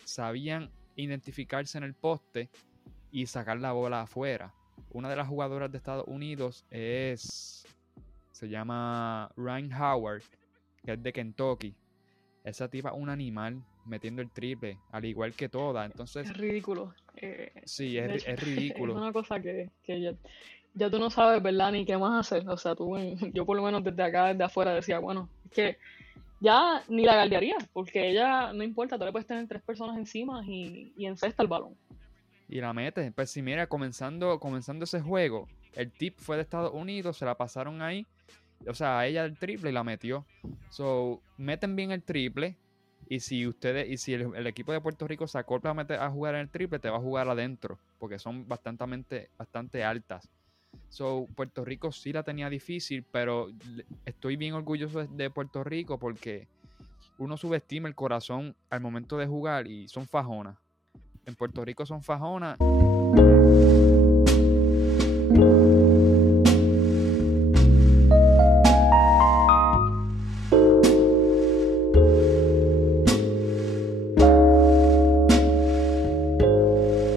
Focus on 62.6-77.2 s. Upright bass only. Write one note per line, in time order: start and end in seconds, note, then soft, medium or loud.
62.60 62.78 C#2 soft
62.80 63.14 G2 medium
63.17 65.31 C2 medium
65.35 67.16 F2 medium
67.20 67.52 D#2 medium
67.54 69.70 C2 medium
69.73 71.90 G#1 medium
71.94 73.02 D#2 medium
73.05 74.13 G#2 medium
74.17 76.01 C#2 medium
76.04 76.37 D2 medium
76.40 77.16 G#1 medium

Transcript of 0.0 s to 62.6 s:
sabían identificarse en el poste y sacar la bola afuera. Una de las jugadoras de Estados Unidos es, se llama Ryan Howard, que es de Kentucky. Esa tipa un animal metiendo el triple, al igual que toda. Entonces. Es ridículo. Eh, sí, es, ridículo. Es una cosa que, ya, tú no sabes, ¿verdad? Ni qué más hacer. O sea, tú, yo por lo menos desde acá, desde afuera, decía, bueno, es que ya ni la galdearía, porque ella, no importa, tú le puedes tener tres personas encima y, y encesta el balón. Y la mete. Pues si mira, comenzando, comenzando ese juego, el tip fue de Estados Unidos, se la pasaron ahí o sea, ella el triple y la metió. So, meten bien el triple. Y si ustedes, y si el, equipo de Puerto Rico se acopla a, a, jugar en el triple, te va a jugar adentro. Porque son bastante, bastante altas. So, Puerto Rico sí la tenía difícil, pero estoy bien orgulloso de Puerto Rico porque uno subestima el corazón al momento de jugar y son fajonas. En Puerto Rico son fajonas